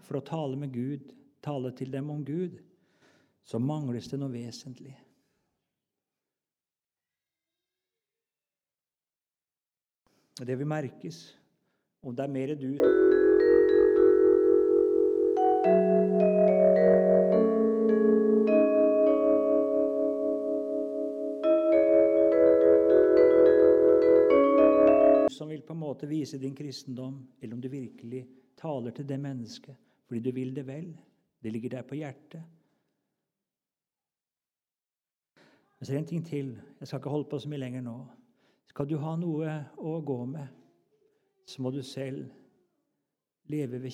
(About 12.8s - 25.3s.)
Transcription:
12.83 E4 F#4 G#4
13.12 G#4
13.40 A#4
13.69 G#4
13.96 E4 F#4 G#4
15.37 F#5
15.64 F#3 F#4 G#4 E5
16.20 D#5
16.48 C#5
16.76 F#3 F#4 G#4 A#4
17.32 A3 C#4 G#4 A4
17.89 A3 C#4 G#4
18.47 C#4 D#4 G#4 D#5
19.06 C#4 D#4 G#4 C#5
21.44 E4 D#5
21.58 E4
21.72 E4 G#4 C#5
21.87 G#4
22.17 E4
22.32 E4 G#4 B4
22.46 G#4
22.61 E4 G#4
22.75 G#4
22.90 E4 F#4 G#4
23.04 E4
23.17 G#4 B4
23.31 E4
23.46 E4 G#4
23.59 G#4
23.88 E4
24.02 E4 G#4 B4
24.16 G#4
24.30 C#4 C#5
24.44 D#4
24.58 D#4 G#4 D#5
24.73 G#4
24.87 E5
25.01 D#4
25.14 D#4 G#4

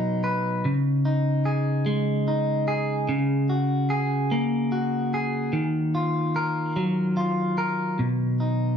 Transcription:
Already playing: B2 F#3 D#4 B4
0.24 B4
0.65 C#3
1.05 D#4
1.45 G#4
1.86 G#3
2.28 D#4
2.68 G#4
3.09 C#3
3.50 F#4
3.90 G#4
4.31 A#3
4.72 F#4
5.14 G#4
5.53 D#3
5.95 F4
6.36 A#4
6.76 F#3
7.17 F4
7.58 A#4
7.99 B2
8.40 D#4

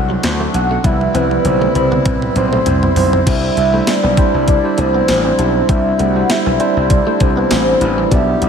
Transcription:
Already playing: C2 F#3 A3 C4 D4 E4 A4 F#5
0.10 F#3
0.23 D2, snare, closed hi-hat
0.40 A3
0.54 B1 F#5, muted clean electric guitar stroke, closed hi-hat
0.71 A3
0.84 C2 G3 B3 C4 E4 B4 E5, kick, closed hi-hat, high tom
1.01 high tom
1.14 C2 G3 C4 E4 B4, closed hi-hat, high tom
1.31 muted clean electric guitar stroke, high tom
1.45 B1 C5, closed hi-hat, mid tom
1.61 A3, mid tom
1.75 C2 G3 C4 E4 B5, muted clean electric guitar stroke, closed hi-hat, mid tom
1.92 B3, mid tom
2.06 C2 C4 B4, kick, closed hi-hat, mid tom
2.22 mid tom
2.36 B1 C5, muted clean electric guitar stroke, closed hi-hat, mid tom
2.53 A3, mid tom
2.66 C2, closed hi-hat, floor tom
2.83 B3, floor tom
2.96 B1, muted clean electric guitar stroke, floor tom, open hi-hat
3.13 C4, floor tom
3.26 C2 D3 G3 C4 D4 E4 C5 E5, kick, closed hi-hat, crash
3.57 C2, muted clean electric guitar stroke, closed hi-hat
3.73 G3 A3 D4 E4 C5
3.87 D5, muted clean electric guitar stroke, snare, closed hi-hat, tambourine
4.03 B1 B3
4.17 G3 C4 D4 E4 C5, kick, closed hi-hat
4.34 C2
4.47 D5, muted clean electric guitar stroke, kick, closed hi-hat
4.64 G3 D4 E4 C5
4.78 C2 A3 C5, closed hi-hat
4.94 B3
5.08 A1, muted clean electric guitar stroke, snare, closed hi-hat, tambourine
5.25 C4
5.38 B1 G3 D4 E4 G4, closed hi-hat
5.68 C2 G3 C4 D4 E4 C5 E5, kick, closed hi-hat
5.99 C2 A3 F#5, closed hi-hat
6.15 G3 D4 E4 C5, muted clean electric guitar stroke
6.29 E5, muted clean electric guitar stroke, snare, closed hi-hat, tambourine
6.46 B1 B3
6.59 G3 C4 D4 E4 C5 E5, closed hi-hat
6.77 C2
6.90 D5, kick, closed hi-hat
7.06 G3 A3 D4 E4 C5
7.20 C2 C5, muted clean electric guitar stroke, kick, closed hi-hat
7.37 B3
7.51 A1 A3, snare, closed hi-hat, tambourine
7.80 A1 G3 D4 E4 B4, muted clean electric guitar stroke, closed hi-hat
7.98 G3
8.11 B1 G3 B3 D4 G4 D5 E5, kick, closed hi-hat
8.42 B1, muted clean electric guitar stroke, closed hi-hat

